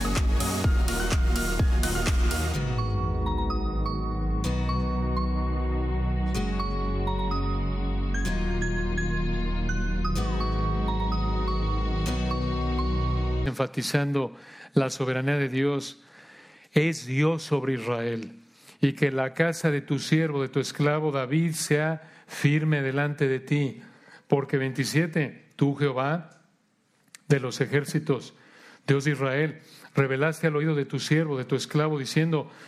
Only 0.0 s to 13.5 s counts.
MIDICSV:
0, 0, Header, 1, 9, 480
1, 0, Start_track
1, 0, Tempo, 476190
1, 647, Time_signature, 4, 2, 24, 8
1, 13567, End_track
2, 0, Start_track
2, 0, Title_t, "Grand piano"
2, 0, Program_c, 0, 0
2, 47, Note_on_c, 0, 87, 101
2, 149, Note_off_c, 0, 87, 0
2, 406, Note_on_c, 0, 87, 96
2, 611, Note_off_c, 0, 87, 0
2, 646, Note_on_c, 0, 89, 103
2, 814, Note_off_c, 0, 89, 0
2, 885, Note_on_c, 0, 89, 94
2, 988, Note_off_c, 0, 89, 0
2, 1006, Note_on_c, 0, 90, 102
2, 1098, Note_off_c, 0, 90, 0
2, 1366, Note_on_c, 0, 89, 112
2, 1535, Note_off_c, 0, 89, 0
2, 1606, Note_on_c, 0, 92, 84
2, 1775, Note_off_c, 0, 92, 0
2, 1846, Note_on_c, 0, 90, 92
2, 1938, Note_off_c, 0, 90, 0
2, 1966, Note_on_c, 0, 89, 100
2, 2069, Note_off_c, 0, 89, 0
2, 2326, Note_on_c, 0, 89, 98
2, 2530, Note_off_c, 0, 89, 0
2, 13567, End_track
3, 0, Start_track
3, 0, Title_t, "Synth bell"
3, 0, Program_c, 1, 98
3, 2806, Note_on_c, 1, 85, 82
3, 3262, Note_off_c, 1, 85, 0
3, 3288, Note_on_c, 1, 82, 78
3, 3364, Note_off_c, 1, 82, 0
3, 3408, Note_on_c, 1, 82, 69
3, 3484, Note_off_c, 1, 82, 0
3, 3527, Note_on_c, 1, 87, 82
3, 3676, Note_off_c, 1, 87, 0
3, 3886, Note_on_c, 1, 85, 83
3, 4534, Note_off_c, 1, 85, 0
3, 4726, Note_on_c, 1, 85, 87
3, 5182, Note_off_c, 1, 85, 0
3, 5206, Note_on_c, 1, 85, 84
3, 5567, Note_off_c, 1, 85, 0
3, 6647, Note_on_c, 1, 85, 87
3, 7103, Note_off_c, 1, 85, 0
3, 7127, Note_on_c, 1, 82, 81
3, 7204, Note_off_c, 1, 82, 0
3, 7247, Note_on_c, 1, 82, 69
3, 7324, Note_off_c, 1, 82, 0
3, 7369, Note_on_c, 1, 87, 87
3, 7517, Note_off_c, 1, 87, 0
3, 8208, Note_on_c, 1, 92, 80
3, 8375, Note_off_c, 1, 92, 0
3, 8687, Note_on_c, 1, 92, 86
3, 8836, Note_off_c, 1, 92, 0
3, 9047, Note_on_c, 1, 92, 85
3, 9195, Note_off_c, 1, 92, 0
3, 9766, Note_on_c, 1, 90, 78
3, 9915, Note_off_c, 1, 90, 0
3, 10125, Note_on_c, 1, 87, 83
3, 10294, Note_off_c, 1, 87, 0
3, 10486, Note_on_c, 1, 85, 85
3, 10943, Note_off_c, 1, 85, 0
3, 10967, Note_on_c, 1, 82, 83
3, 11044, Note_off_c, 1, 82, 0
3, 11087, Note_on_c, 1, 82, 73
3, 11164, Note_off_c, 1, 82, 0
3, 11206, Note_on_c, 1, 87, 86
3, 11355, Note_off_c, 1, 87, 0
3, 11568, Note_on_c, 1, 85, 81
3, 12215, Note_off_c, 1, 85, 0
3, 12406, Note_on_c, 1, 85, 87
3, 12863, Note_off_c, 1, 85, 0
3, 12887, Note_on_c, 1, 85, 83
3, 13247, Note_off_c, 1, 85, 0
3, 13567, End_track
4, 0, Start_track
4, 0, Title_t, "Supersaw synth"
4, 0, Program_c, 2, 81
4, 45, Note_on_c, 2, 68, 83
4, 45, Note_on_c, 2, 73, 81
4, 45, Note_on_c, 2, 75, 97
4, 46, Note_on_c, 2, 58, 88
4, 46, Note_on_c, 2, 66, 83
4, 148, Note_off_c, 2, 58, 0
4, 148, Note_off_c, 2, 66, 0
4, 148, Note_off_c, 2, 68, 0
4, 148, Note_off_c, 2, 73, 0
4, 148, Note_off_c, 2, 75, 0
4, 165, Note_on_c, 2, 68, 78
4, 166, Note_on_c, 2, 58, 87
4, 166, Note_on_c, 2, 66, 76
4, 166, Note_on_c, 2, 73, 77
4, 166, Note_on_c, 2, 75, 93
4, 377, Note_off_c, 2, 66, 0
4, 377, Note_off_c, 2, 68, 0
4, 377, Note_off_c, 2, 73, 0
4, 377, Note_off_c, 2, 75, 0
4, 378, Note_off_c, 2, 58, 0
4, 406, Note_on_c, 2, 58, 91
4, 406, Note_on_c, 2, 66, 82
4, 406, Note_on_c, 2, 73, 83
4, 406, Note_on_c, 2, 75, 97
4, 407, Note_on_c, 2, 68, 86
4, 611, Note_off_c, 2, 58, 0
4, 611, Note_off_c, 2, 66, 0
4, 611, Note_off_c, 2, 68, 0
4, 611, Note_off_c, 2, 73, 0
4, 611, Note_off_c, 2, 75, 0
4, 646, Note_on_c, 2, 58, 92
4, 646, Note_on_c, 2, 77, 108
4, 647, Note_on_c, 2, 65, 86
4, 647, Note_on_c, 2, 66, 82
4, 647, Note_on_c, 2, 75, 84
4, 815, Note_off_c, 2, 58, 0
4, 815, Note_off_c, 2, 65, 0
4, 815, Note_off_c, 2, 66, 0
4, 815, Note_off_c, 2, 75, 0
4, 815, Note_off_c, 2, 77, 0
4, 887, Note_on_c, 2, 58, 94
4, 887, Note_on_c, 2, 65, 86
4, 887, Note_on_c, 2, 66, 86
4, 887, Note_on_c, 2, 75, 82
4, 887, Note_on_c, 2, 77, 102
4, 989, Note_off_c, 2, 58, 0
4, 989, Note_off_c, 2, 65, 0
4, 989, Note_off_c, 2, 66, 0
4, 989, Note_off_c, 2, 75, 0
4, 989, Note_off_c, 2, 77, 0
4, 1006, Note_on_c, 2, 66, 84
4, 1007, Note_on_c, 2, 58, 88
4, 1007, Note_on_c, 2, 65, 83
4, 1007, Note_on_c, 2, 75, 81
4, 1007, Note_on_c, 2, 78, 97
4, 1098, Note_off_c, 2, 58, 0
4, 1098, Note_off_c, 2, 65, 0
4, 1098, Note_off_c, 2, 66, 0
4, 1098, Note_off_c, 2, 75, 0
4, 1098, Note_off_c, 2, 78, 0
4, 1126, Note_on_c, 2, 58, 93
4, 1126, Note_on_c, 2, 77, 103
4, 1127, Note_on_c, 2, 65, 84
4, 1127, Note_on_c, 2, 66, 87
4, 1127, Note_on_c, 2, 75, 87
4, 1330, Note_off_c, 2, 58, 0
4, 1330, Note_off_c, 2, 77, 0
4, 1331, Note_off_c, 2, 65, 0
4, 1331, Note_off_c, 2, 66, 0
4, 1331, Note_off_c, 2, 75, 0
4, 1367, Note_on_c, 2, 58, 99
4, 1367, Note_on_c, 2, 65, 92
4, 1367, Note_on_c, 2, 66, 94
4, 1367, Note_on_c, 2, 75, 91
4, 1367, Note_on_c, 2, 77, 112
4, 1535, Note_off_c, 2, 58, 0
4, 1535, Note_off_c, 2, 65, 0
4, 1535, Note_off_c, 2, 66, 0
4, 1535, Note_off_c, 2, 75, 0
4, 1535, Note_off_c, 2, 77, 0
4, 1607, Note_on_c, 2, 58, 74
4, 1607, Note_on_c, 2, 65, 70
4, 1607, Note_on_c, 2, 66, 69
4, 1607, Note_on_c, 2, 75, 70
4, 1607, Note_on_c, 2, 80, 83
4, 1775, Note_off_c, 2, 58, 0
4, 1775, Note_off_c, 2, 65, 0
4, 1775, Note_off_c, 2, 66, 0
4, 1775, Note_off_c, 2, 75, 0
4, 1775, Note_off_c, 2, 80, 0
4, 1847, Note_on_c, 2, 58, 84
4, 1847, Note_on_c, 2, 65, 75
4, 1847, Note_on_c, 2, 66, 73
4, 1847, Note_on_c, 2, 75, 75
4, 1847, Note_on_c, 2, 78, 91
4, 1938, Note_off_c, 2, 58, 0
4, 1938, Note_off_c, 2, 65, 0
4, 1938, Note_off_c, 2, 66, 0
4, 1938, Note_off_c, 2, 75, 0
4, 1938, Note_off_c, 2, 78, 0
4, 1966, Note_on_c, 2, 58, 93
4, 1966, Note_on_c, 2, 65, 82
4, 1966, Note_on_c, 2, 66, 83
4, 1966, Note_on_c, 2, 75, 85
4, 1966, Note_on_c, 2, 77, 100
4, 2068, Note_off_c, 2, 65, 0
4, 2068, Note_off_c, 2, 75, 0
4, 2069, Note_off_c, 2, 58, 0
4, 2069, Note_off_c, 2, 66, 0
4, 2069, Note_off_c, 2, 77, 0
4, 2086, Note_on_c, 2, 58, 83
4, 2086, Note_on_c, 2, 66, 73
4, 2086, Note_on_c, 2, 75, 73
4, 2086, Note_on_c, 2, 77, 89
4, 2087, Note_on_c, 2, 65, 73
4, 2298, Note_off_c, 2, 58, 0
4, 2298, Note_off_c, 2, 65, 0
4, 2298, Note_off_c, 2, 66, 0
4, 2298, Note_off_c, 2, 75, 0
4, 2298, Note_off_c, 2, 77, 0
4, 2326, Note_on_c, 2, 58, 91
4, 2326, Note_on_c, 2, 65, 83
4, 2326, Note_on_c, 2, 66, 81
4, 2326, Note_on_c, 2, 75, 82
4, 2326, Note_on_c, 2, 77, 100
4, 2530, Note_off_c, 2, 65, 0
4, 2530, Note_off_c, 2, 75, 0
4, 2531, Note_off_c, 2, 58, 0
4, 2531, Note_off_c, 2, 66, 0
4, 2531, Note_off_c, 2, 77, 0
4, 13567, End_track
5, 0, Start_track
5, 0, Title_t, "Steel-string acoustic guitar"
5, 0, Program_c, 3, 25
5, 2554, Note_on_c, 3, 44, 67
5, 2560, Note_on_c, 3, 56, 63
5, 2566, Note_on_c, 3, 59, 61
5, 2573, Note_on_c, 3, 63, 62
5, 2578, Note_on_c, 3, 66, 75
5, 4452, Note_off_c, 3, 44, 0
5, 4455, Note_off_c, 3, 56, 0
5, 4458, Note_off_c, 3, 59, 0
5, 4461, Note_off_c, 3, 63, 0
5, 4464, Note_off_c, 3, 66, 0
5, 4474, Note_on_c, 3, 47, 70
5, 4480, Note_on_c, 3, 54, 61
5, 4486, Note_on_c, 3, 59, 63
5, 4492, Note_on_c, 3, 63, 62
5, 4499, Note_on_c, 3, 66, 76
5, 6372, Note_off_c, 3, 47, 0
5, 6375, Note_off_c, 3, 54, 0
5, 6378, Note_off_c, 3, 59, 0
5, 6381, Note_off_c, 3, 63, 0
5, 6384, Note_off_c, 3, 66, 0
5, 6395, Note_on_c, 3, 56, 69
5, 6404, Note_on_c, 3, 58, 61
5, 6412, Note_on_c, 3, 61, 66
5, 6419, Note_on_c, 3, 66, 73
5, 8292, Note_off_c, 3, 56, 0
5, 8296, Note_off_c, 3, 58, 0
5, 8300, Note_off_c, 3, 61, 0
5, 8304, Note_off_c, 3, 66, 0
5, 8315, Note_on_c, 3, 54, 69
5, 8323, Note_on_c, 3, 58, 66
5, 8332, Note_on_c, 3, 63, 61
5, 8340, Note_on_c, 3, 65, 75
5, 10212, Note_off_c, 3, 54, 0
5, 10216, Note_off_c, 3, 58, 0
5, 10220, Note_off_c, 3, 63, 0
5, 10225, Note_off_c, 3, 65, 0
5, 10235, Note_on_c, 3, 44, 66
5, 10241, Note_on_c, 3, 56, 66
5, 10247, Note_on_c, 3, 59, 64
5, 10253, Note_on_c, 3, 63, 61
5, 10259, Note_on_c, 3, 66, 78
5, 12132, Note_off_c, 3, 44, 0
5, 12135, Note_off_c, 3, 56, 0
5, 12138, Note_off_c, 3, 59, 0
5, 12141, Note_off_c, 3, 63, 0
5, 12144, Note_off_c, 3, 66, 0
5, 12154, Note_on_c, 3, 47, 70
5, 12161, Note_on_c, 3, 54, 62
5, 12167, Note_on_c, 3, 59, 61
5, 12172, Note_on_c, 3, 63, 63
5, 12179, Note_on_c, 3, 66, 78
5, 13567, Note_off_c, 3, 47, 0
5, 13567, Note_off_c, 3, 54, 0
5, 13567, Note_off_c, 3, 59, 0
5, 13567, Note_off_c, 3, 63, 0
5, 13567, Note_off_c, 3, 66, 0
5, 13567, End_track
6, 0, Start_track
6, 0, Title_t, "String section"
6, 0, Program_c, 4, 48
6, 0, Note_on_c, 4, 49, 85
6, 0, Note_on_c, 4, 54, 78
6, 0, Note_on_c, 4, 56, 78
6, 0, Note_on_c, 4, 58, 77
6, 0, Note_on_c, 4, 66, 89
6, 628, Note_off_c, 4, 49, 0
6, 628, Note_off_c, 4, 54, 0
6, 628, Note_off_c, 4, 56, 0
6, 646, Note_on_c, 4, 51, 83
6, 646, Note_on_c, 4, 54, 74
6, 647, Note_on_c, 4, 65, 79
6, 2526, Note_off_c, 4, 66, 0
6, 2529, Note_off_c, 4, 58, 0
6, 2547, Note_off_c, 4, 51, 0
6, 2547, Note_off_c, 4, 54, 0
6, 2548, Note_off_c, 4, 65, 0
6, 2566, Note_on_c, 4, 51, 72
6, 2567, Note_on_c, 4, 54, 69
6, 2567, Note_on_c, 4, 56, 67
6, 2567, Note_on_c, 4, 59, 69
6, 2567, Note_on_c, 4, 66, 84
6, 4468, Note_off_c, 4, 56, 0
6, 4468, Note_off_c, 4, 59, 0
6, 4487, Note_on_c, 4, 47, 76
6, 4487, Note_on_c, 4, 63, 71
6, 6368, Note_off_c, 4, 51, 0
6, 6388, Note_off_c, 4, 47, 0
6, 6388, Note_off_c, 4, 63, 0
6, 6406, Note_on_c, 4, 58, 67
6, 6407, Note_on_c, 4, 49, 75
6, 6407, Note_on_c, 4, 56, 70
6, 8286, Note_off_c, 4, 66, 0
6, 8287, Note_off_c, 4, 54, 0
6, 8308, Note_off_c, 4, 49, 0
6, 8308, Note_off_c, 4, 56, 0
6, 8326, Note_on_c, 4, 54, 71
6, 8326, Note_on_c, 4, 65, 83
6, 8327, Note_on_c, 4, 51, 73
6, 10208, Note_off_c, 4, 58, 0
6, 10227, Note_off_c, 4, 51, 0
6, 10227, Note_off_c, 4, 65, 0
6, 10246, Note_on_c, 4, 51, 75
6, 10246, Note_on_c, 4, 56, 70
6, 10246, Note_on_c, 4, 59, 67
6, 10247, Note_on_c, 4, 66, 81
6, 12147, Note_off_c, 4, 56, 0
6, 12147, Note_off_c, 4, 59, 0
6, 12167, Note_on_c, 4, 47, 75
6, 12167, Note_on_c, 4, 63, 71
6, 13567, Note_off_c, 4, 47, 0
6, 13567, Note_off_c, 4, 51, 0
6, 13567, Note_off_c, 4, 54, 0
6, 13567, Note_off_c, 4, 63, 0
6, 13567, Note_off_c, 4, 66, 0
6, 13567, End_track
7, 0, Start_track
7, 0, Title_t, "Detuned saw bass"
7, 0, Program_c, 5, 39
7, 47, Note_on_c, 5, 30, 99
7, 143, Note_off_c, 5, 30, 0
7, 167, Note_on_c, 5, 30, 101
7, 383, Note_off_c, 5, 30, 0
7, 406, Note_on_c, 5, 42, 93
7, 623, Note_off_c, 5, 42, 0
7, 647, Note_on_c, 5, 27, 95
7, 863, Note_off_c, 5, 27, 0
7, 886, Note_on_c, 5, 27, 97
7, 983, Note_off_c, 5, 27, 0
7, 1006, Note_on_c, 5, 27, 96
7, 1102, Note_off_c, 5, 27, 0
7, 1127, Note_on_c, 5, 27, 102
7, 1343, Note_off_c, 5, 27, 0
7, 1367, Note_on_c, 5, 27, 95
7, 1583, Note_off_c, 5, 27, 0
7, 1607, Note_on_c, 5, 27, 102
7, 1823, Note_off_c, 5, 27, 0
7, 1846, Note_on_c, 5, 27, 96
7, 1943, Note_off_c, 5, 27, 0
7, 1967, Note_on_c, 5, 27, 102
7, 2063, Note_off_c, 5, 27, 0
7, 2086, Note_on_c, 5, 27, 96
7, 2303, Note_off_c, 5, 27, 0
7, 2326, Note_on_c, 5, 39, 94
7, 2543, Note_off_c, 5, 39, 0
7, 2567, Note_on_c, 5, 32, 82
7, 4463, Note_off_c, 5, 32, 0
7, 4487, Note_on_c, 5, 35, 83
7, 6383, Note_off_c, 5, 35, 0
7, 6407, Note_on_c, 5, 30, 82
7, 8303, Note_off_c, 5, 30, 0
7, 8327, Note_on_c, 5, 27, 84
7, 10223, Note_off_c, 5, 27, 0
7, 10247, Note_on_c, 5, 32, 86
7, 12143, Note_off_c, 5, 32, 0
7, 12166, Note_on_c, 5, 35, 88
7, 13567, Note_off_c, 5, 35, 0
7, 13567, End_track
8, 0, Start_track
8, 0, Title_t, "Sub drop"
8, 0, Program_c, 6, 103
8, 2566, Note_on_c, 6, 60, 64
8, 4487, Note_off_c, 6, 60, 0
8, 13567, End_track
9, 0, Start_track
9, 0, Title_t, "Drums"
9, 165, Note_on_c, 9, 39, 114
9, 167, Note_on_c, 9, 36, 113
9, 265, Note_off_c, 9, 39, 0
9, 267, Note_off_c, 9, 36, 0
9, 407, Note_on_c, 9, 46, 101
9, 407, Note_on_c, 9, 51, 81
9, 508, Note_off_c, 9, 46, 0
9, 508, Note_off_c, 9, 51, 0
9, 647, Note_on_c, 9, 36, 121
9, 748, Note_off_c, 9, 36, 0
9, 887, Note_on_c, 9, 46, 109
9, 887, Note_on_c, 9, 51, 84
9, 988, Note_off_c, 9, 46, 0
9, 988, Note_off_c, 9, 51, 0
9, 1125, Note_on_c, 9, 39, 121
9, 1127, Note_on_c, 9, 36, 114
9, 1226, Note_off_c, 9, 39, 0
9, 1228, Note_off_c, 9, 36, 0
9, 1368, Note_on_c, 9, 46, 112
9, 1368, Note_on_c, 9, 51, 90
9, 1469, Note_off_c, 9, 46, 0
9, 1469, Note_off_c, 9, 51, 0
9, 1607, Note_on_c, 9, 36, 120
9, 1707, Note_off_c, 9, 36, 0
9, 1848, Note_on_c, 9, 46, 101
9, 1848, Note_on_c, 9, 51, 85
9, 1948, Note_off_c, 9, 46, 0
9, 1948, Note_off_c, 9, 51, 0
9, 2086, Note_on_c, 9, 39, 118
9, 2087, Note_on_c, 9, 36, 115
9, 2088, Note_on_c, 9, 46, 58
9, 2187, Note_off_c, 9, 36, 0
9, 2187, Note_off_c, 9, 39, 0
9, 2189, Note_off_c, 9, 46, 0
9, 2328, Note_on_c, 9, 46, 105
9, 2328, Note_on_c, 9, 51, 86
9, 2429, Note_off_c, 9, 46, 0
9, 2429, Note_off_c, 9, 51, 0
9, 13567, End_track
0, 0, End_of_file